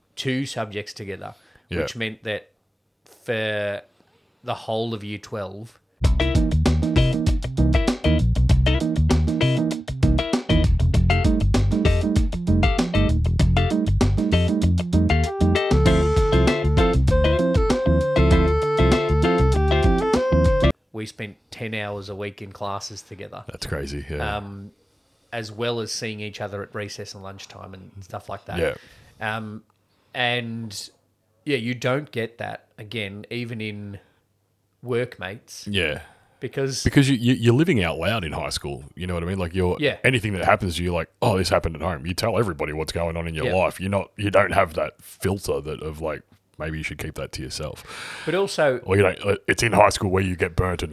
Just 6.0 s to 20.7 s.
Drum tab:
CC |----------------|----------------|----------------|----------------|
HH |xxxxxxoxxxxxxxxx|xxxxxxoxxxxxxxxx|xxxxxxoxxxxxxxxx|xxxxxxoxxxxxxxxx|
SD |----oo------o---|----oo------o---|----oo------o---|----oo---------o|
BD |o-o---o-o--o----|o---------o--oo-|o-o---o-o--o----|o---------------|

CC |x---------------|----------------|
HH |xxxxxxxxxxxxx-xx|xxxxxxxxxxxxx-xx|
SD |----o-------o---|----o-------o---|
BD |o-o---o-o--o----|o---------o---o-|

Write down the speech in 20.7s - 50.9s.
we spent ten hours a week in classes together. That's crazy. Yeah, um, as well as seeing each other at recess and lunchtime and stuff like that. yeah, Um, and yeah, you don't get that again, even in workmates, yeah. Because Because you, you you're living out loud in high school. You know what I mean? Like you're Yeah. anything that happens you're like oh, this happened at home. You tell everybody what's going on in your Yeah. life. You're not you don't have that filter that of like maybe you should keep that to yourself. but also Or you know, uh, it's in high school where you get burnt and